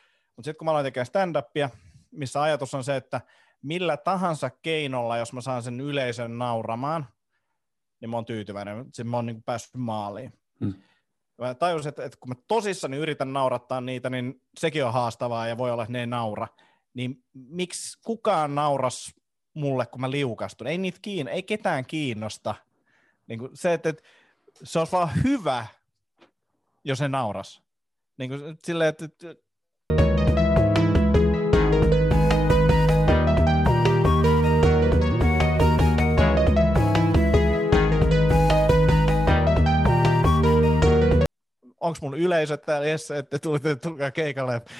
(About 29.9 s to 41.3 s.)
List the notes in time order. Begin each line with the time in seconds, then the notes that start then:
Already playing: D#3 A#3 D#4 D#5
29.98 C#2 C#3 E3 G#3 E4 C#5, cajon bass
30.17 G#3 D#5
30.27 C#2, cajon bass, cajon slap
30.37 E3 E5, cajon slap
30.56 G#2 C#4, cajon bass
30.76 E3 E4, cajon slap
30.95 C#2 E4, cajon bass, cajon slap
31.14 C#2 E3 G#4, cajon bass
31.34 E5, cajon slap
31.40 cajon slap
31.47 cajon slap
31.53 G#1 G#2 B2 D#3 G#3 D#4 G#4 B4, cajon bass
31.72 G#3 A#4
31.82 G#1, cajon bass
31.92 D#3 B4
32.11 G#1 B3 G#5, cajon bass
32.18 cajon slap
32.24 cajon slap
32.30 D#3 D#5, cajon slap
32.43 cajon slap
32.50 G#1 D#4 B4 B5, cajon bass
32.69 G#1 D#3 B4 A#5, cajon bass
32.88 D#5 G#5, cajon slap
33.08 D#2 A#2 D#3 G3 A#3 G4 D#5, cajon bass
33.27 G3 E5, cajon slap
33.37 D#2, cajon bass, cajon slap
33.46 D#3 G5, cajon slap
33.66 A#2 A#3 A#5, cajon bass
33.71 cajon slap
33.81 cajon slap
33.85 D#3 G4, cajon slap
34.05 D#2 D#4 C#6, cajon bass
34.24 D#3 A#4 B5
34.43 D#5 A#5
34.56 cajon slap
34.63 D#2 A#2 D#3 F#3 F#4 A#4, cajon bass
34.82 F#3 B4, cajon slap
34.92 D#2, cajon bass
35.01 D#3 C#5
35.11 A#2
35.21 D#2 A#3 F#5, cajon bass
35.34 cajon slap
35.40 D#3 D#5, cajon slap
35.53 cajon slap
35.59 D#2 D#4 A#4 A#5, cajon bass
35.79 D#2 D#3 A#4 G#5, cajon bass
35.98 D#5 F#5, cajon slap
36.18 C#2 C#3 E3 G#3 E4 C#5, cajon bass
36.37 G#3 D#5
36.47 C#2, cajon bass, cajon slap
36.56 E3 E5
36.76 G#2 C#4 G#5, cajon bass
36.95 E3 E4, cajon slap
37.14 C#2 E4 E5, cajon bass, cajon slap
37.34 C#2 E3 G#4, cajon bass
37.53 E5, cajon slap
37.60 cajon slap
37.66 cajon slap
37.72 G#1 G#2 B2 D#3 D#4 G#4 B4, cajon bass
37.92 G#3 A#4
38.02 G#1, cajon bass
38.11 D#3 B4
38.30 G#1 B3 G#5, cajon bass
38.43 cajon slap
38.50 D#3 D#5, cajon slap
38.63 cajon slap
38.69 G#1 D#4 B4 B5, cajon bass
38.89 G#1 D#3 B4 A#5, cajon bass
39.08 D#5 G#5, cajon slap
39.27 D#2 A#2 D#3 G3 A#3 G4 D#5, cajon bass
39.46 G3 E5, cajon slap
39.56 D#2, cajon bass, cajon slap
39.66 D#3 G5
39.85 A#2 A#3 A#5, cajon bass
40.00 cajon slap
40.05 D#3 G4, cajon slap
40.24 D#2 D#4 C#6, cajon bass
40.43 D#3 A#4 B5
40.63 D#5 A#5
40.69 cajon slap
40.76 cajon slap
40.82 D#2 A#2 D#3 F#3 F#4 A#4, cajon bass
41.01 F#3 B4
41.11 D#2, cajon bass
41.21 D#3 C#5